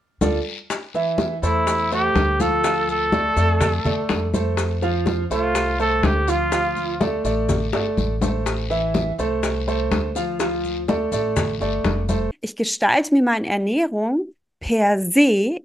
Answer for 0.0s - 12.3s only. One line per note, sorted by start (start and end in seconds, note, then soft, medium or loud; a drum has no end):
0.21 0.39 D2 medium
0.21 0.37 F4 medium
0.21 0.37 A4 medium
0.21 0.37 D5 medium
0.21 low bongo loud
0.21 high conga loud
0.21 long guiro loud
0.21 maracas loud
0.70 high bongo medium
0.70 high conga soft
0.70 maracas medium
0.94 1.34 E3 medium
0.94 1.34 E4 medium
0.94 1.35 E5 medium
0.94 high conga soft
0.94 maracas soft
1.18 high bongo medium
1.18 high conga medium
1.18 short guiro medium
1.18 maracas soft
1.42 2.11 E2 medium
1.42 1.83 A3 medium
1.42 1.88 E4 loud
1.42 1.83 A4 medium
1.42 1.83 C5 medium
1.42 short guiro medium
1.42 maracas medium
1.67 high bongo medium
1.67 high conga soft
1.67 long guiro medium
1.67 maracas loud
1.91 2.31 A3 medium
1.91 2.43 G4 loud
1.91 2.31 A4 medium
1.91 2.32 C5 medium
1.91 high conga soft
1.91 maracas soft
2.15 3.30 D2 medium
2.15 high bongo medium
2.15 low bongo medium
2.15 high conga medium
2.15 short guiro medium
2.15 maracas soft
2.40 2.60 F3 medium
2.40 2.60 F4 medium
2.40 2.89 A4 loud
2.40 2.60 F5 medium
2.40 high conga medium
2.40 short guiro medium
2.40 maracas medium
2.64 3.04 F3 medium
2.64 3.04 F4 medium
2.64 3.04 F5 medium
2.64 high bongo medium
2.64 high conga soft
2.64 long guiro medium
2.64 maracas medium
2.89 4.31 A4 loud
2.89 high conga soft
2.89 maracas soft
3.12 3.32 A3 medium
3.12 3.33 A4 medium
3.12 3.33 D5 medium
3.12 high bongo medium
3.12 high conga loud
3.12 short guiro medium
3.12 maracas soft
3.37 3.82 F2 loud
3.37 3.77 A3 medium
3.37 3.77 A4 medium
3.37 3.77 D5 medium
3.37 high bongo soft
3.37 high conga soft
3.37 short guiro medium
3.37 maracas medium
3.61 high bongo medium
3.61 high conga soft
3.61 low conga medium
3.61 long guiro medium
3.61 maracas medium
3.85 4.08 E2 medium
3.85 4.25 A3 medium
3.85 4.25 A4 medium
3.85 4.26 D5 medium
3.85 high bongo soft
3.85 high conga soft
3.85 low conga medium
3.85 maracas soft
4.09 5.24 F2 loud
4.09 high bongo medium
4.09 low bongo medium
4.09 high conga medium
4.09 short guiro medium
4.09 maracas soft
4.34 4.74 A3 medium
4.34 4.74 A4 medium
4.34 4.74 C5 medium
4.34 high bongo soft
4.34 high conga medium
4.34 short guiro medium
4.34 maracas medium
4.57 high bongo medium
4.57 high conga soft
4.57 long guiro medium
4.57 maracas medium
4.82 5.22 F3 medium
4.82 5.22 F4 medium
4.82 5.23 F5 medium
4.82 high conga soft
4.82 maracas soft
5.06 high bongo medium
5.06 high conga loud
5.06 short guiro medium
5.06 maracas soft
5.30 5.99 C2 medium
5.30 5.71 A3 medium
5.30 5.77 F4 medium
5.30 5.71 A4 medium
5.30 5.71 C5 medium
5.30 short guiro medium
5.30 maracas medium
5.55 high bongo medium
5.55 high conga soft
5.55 long guiro medium
5.55 maracas medium
5.79 6.19 A3 medium
5.79 6.19 A4 medium
5.79 6.07 A4 loud
5.79 6.20 C5 medium
5.79 high conga soft
5.79 maracas soft
6.03 7.18 D2 medium
6.03 6.31 G4 loud
6.03 high bongo medium
6.03 low bongo medium
6.03 high conga medium
6.03 short guiro medium
6.03 maracas soft
6.28 6.48 F3 medium
6.28 6.48 F4 medium
6.28 7.01 F4 loud
6.28 6.48 F5 medium
6.28 short guiro medium
6.28 maracas medium
6.52 6.92 F3 medium
6.52 6.92 F4 medium
6.52 6.92 F5 medium
6.52 high bongo medium
6.52 high conga soft
6.52 long guiro medium
6.52 maracas medium
6.76 high conga soft
6.76 maracas soft
7.00 7.20 A3 medium
7.00 7.20 A4 medium
7.00 7.21 D5 medium
7.00 high bongo medium
7.00 high conga loud
7.00 short guiro medium
7.00 maracas soft
7.24 7.70 A1 medium
7.24 7.65 A3 medium
7.24 7.65 A4 medium
7.24 7.65 D5 medium
7.24 high bongo soft
7.24 high conga soft
7.24 short guiro medium
7.24 maracas medium
7.49 high bongo medium
7.49 high conga soft
7.49 low conga medium
7.49 long guiro medium
7.49 maracas medium
7.73 7.96 G1 medium
7.73 8.13 A3 medium
7.73 8.13 A4 medium
7.73 8.13 D5 medium
7.73 high bongo loud
7.73 high conga soft
7.73 maracas soft
7.97 9.12 A1 medium
7.97 high conga medium
7.97 short guiro medium
7.97 maracas soft
8.21 8.62 A3 medium
8.21 8.62 A4 medium
8.21 8.62 C5 medium
8.21 low bongo medium
8.21 high conga medium
8.21 short guiro medium
8.21 maracas medium
8.46 high bongo medium
8.46 high conga soft
8.46 long guiro medium
8.46 maracas medium
8.70 9.10 E3 medium
8.70 9.10 E4 loud
8.70 9.10 E5 medium
8.70 high conga soft
8.70 maracas soft
8.94 high bongo medium
8.94 high conga medium
8.94 short guiro medium
8.94 maracas soft
9.18 9.87 C2 medium
9.18 9.58 A3 medium
9.18 9.59 A4 medium
9.18 9.59 C5 medium
9.18 short guiro medium
9.18 maracas medium
9.43 high bongo medium
9.43 high conga soft
9.43 long guiro medium
9.43 maracas medium
9.67 10.07 A3 medium
9.67 10.07 A4 medium
9.67 10.07 C5 medium
9.67 high conga soft
9.67 maracas soft
9.91 11.06 D2 medium
9.91 high bongo medium
9.91 low bongo medium
9.91 high conga medium
9.91 short guiro medium
9.91 maracas soft
10.15 10.36 F3 medium
10.15 10.36 F4 medium
10.15 10.36 F5 medium
10.15 short guiro medium
10.15 maracas medium
10.40 10.79 F3 medium
10.40 10.80 F4 medium
10.40 10.80 F5 medium
10.40 high bongo medium
10.40 high conga soft
10.40 long guiro medium
10.40 maracas medium
10.64 high conga soft
10.64 maracas soft
10.88 11.08 A3 medium
10.88 11.08 A4 medium
10.88 11.08 D5 medium
10.88 high bongo medium
10.88 high conga loud
10.88 short guiro medium
10.88 maracas soft
11.12 11.57 A1 medium
11.12 11.52 A3 medium
11.12 11.52 A4 medium
11.12 11.52 D5 medium
11.12 high bongo soft
11.12 high conga soft
11.12 short guiro medium
11.12 maracas medium
11.36 high bongo medium
11.36 high conga soft
11.36 low conga medium
11.36 long guiro medium
11.36 maracas loud
11.60 11.83 G1 medium
11.60 12.00 A3 medium
11.60 12.01 A4 medium
11.60 12.01 D5 medium
11.60 high bongo soft
11.60 high conga soft
11.60 maracas soft
11.84 12.31 F1 medium
11.84 high bongo medium
11.84 low bongo medium
11.84 high conga medium
11.84 short guiro medium
11.84 maracas soft
12.09 12.31 A3 medium
12.09 12.31 A4 medium
12.09 12.31 C5 medium
12.09 high bongo soft
12.09 high conga medium
12.09 short guiro medium
12.09 maracas medium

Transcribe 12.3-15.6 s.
ich gestalte mir meine Ernährung per se